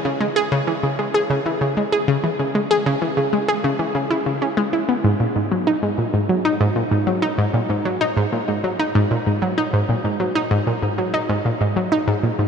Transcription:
X:1
M:4/4
L:1/16
Q:1/4=96
K:C#dor
V:1 name="Synth arpeggio sound" clef=bass
C, G, G C, E, C, G, G C, E, C, G, G C, E, C, | G, G C, E, C, G, G C, E, C, E C, C G, E B, | G,, A,, G,, F, D G,, A,, G,, F, D G,, A,, G,, F, D G,, | A,, G,, F, D G,, A,, G,, F, D G,, A,, G,, F, D G,, A,, |
G,, F, D G,, A,, G,, F, D G,, A,, G,, F, D G,, A,, G,, |]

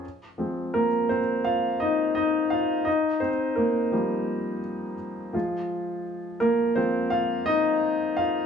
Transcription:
X:1
M:4/4
L:1/8
Q:"Swing 16ths" 1/4=85
K:Fm
V:1 name="Grand piano"
z2 [B,B] [Cc] [Ff] [Ee] [Ee] [Ff] | [Ee] [Cc] [B,B]3 z3 | z2 [B,B] [Cc] [Ff] [Ee]2 [Ff] |]
V:2 name="Grand piano" clef=bass
z [F,A,C] z6 | z3 [F,G,B,]3 z [F,A,F]- | [F,A,F]2 z [F,A,F] z4 |]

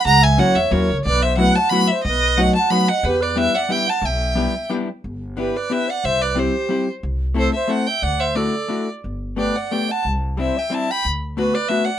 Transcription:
X:1
M:3/4
L:1/16
Q:1/4=180
K:Em
V:1 name="Violin"
^a2 ^g2 f2 e2 ^c3 z | d2 e2 f2 a2 b2 e2 | ^d4 f2 a2 b2 f2 | B2 d2 e2 f2 g2 a2 |
g8 z4 | [K:G] z4 B2 d2 e2 f2 | e2 d2 c6 z2 | z4 c2 e2 f2 g2 |
f2 e2 d6 z2 | z4 d2 f2 g2 a2 | z4 e2 g2 a2 b2 | z4 B2 d2 e2 f2 |]
V:2 name="Flute"
f2 e2 ^c2 c2 ^A3 z | B2 c2 B2 f2 f2 c2 | B4 ^d2 f2 f2 d2 | G2 B2 B2 d2 e2 f2 |
e8 z4 | [K:G] z4 G2 B2 B2 d2 | c2 B2 G6 z2 | z4 A2 c2 c2 e2 |
d2 c2 A6 z2 | z4 B2 d2 d2 f2 | z4 c2 e2 e2 g2 | z4 F2 B2 B2 d2 |]
V:3 name="Hollow-body jazz guitar"
z4 [F,^A,^CEF]2 z2 [F,A,CEF]2 z2 | z4 [F,A,B,EF]2 z2 [F,A,B,EF]2 z2 | z4 [F,A,B,^DF]2 z2 [F,A,B,DF]2 z2 | z4 [G,B,DEG]2 z2 [G,B,DEG]2 z2 |
z4 [G,B,DEG]2 z2 [G,B,DEG]2 z2 | [K:G] z4 [B,DEG]2 z2 [B,DEG]2 z2 | z4 [G,CEG]2 z2 [G,CEG]2 z2 | z4 [A,CEA]2 z2 [A,CEA]2 z2 |
z4 [A,DEF]2 z2 [A,DEF]2 z2 | z4 [A,B,DG]2 z2 [A,B,DG]2 z2 | z4 [G,CDE]2 z2 [G,CDE]2 z2 | z4 [A,B,DF]2 z2 [A,B,DF]2 z2 |]
V:4 name="Upright bass" clef=bass
^C,,6 E,,2 ^D,,2 C,,2 | B,,,8 z4 | B,,,8 z4 | E,,8 z4 |
B,,,8 z4 | [K:G] G,,,8 z4 | C,,8 z4 | C,,8 z4 |
D,,8 z4 | G,,,8 z4 | C,,8 z4 | D,,8 z4 |]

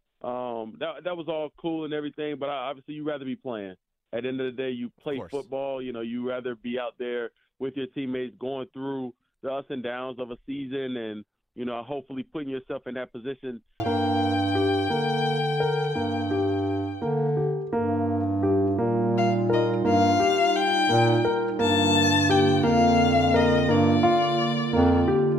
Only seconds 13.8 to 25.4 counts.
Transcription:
X:1
M:11/8
L:1/8
Q:1/4=86
K:Eblyd
V:1 name="Violin"
g8- g z2 | z4 f e f2 g2 z | a2 g f2 e d4 z |]
V:2 name="Grand piano"
B,2 G B,2 B B, G2 B, G | B,2 G B,2 B B, G2 B, B | B,2 G B,2 B B, F2 B, G |]
V:3 name="Ambient pad"
z8 z3 | [G,EF]8- [G,EF]3 | [D,B,F]8- [D,B,F]3 |]
V:4 name="Bass clarinet" clef=bass
G,,3 D,3 G,,3 D,2 | G,,3 B,,3 G,, z2 B,, z | G,,3 F,,3 G,, z2 F,, z |]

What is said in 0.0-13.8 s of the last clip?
um, that that was all cool and everything, but I, obviously you'd rather be playing. At the end of the day, you play football. You know, you rather be out there with your teammates, going through the ups and downs of a season, and you know, hopefully putting yourself in that position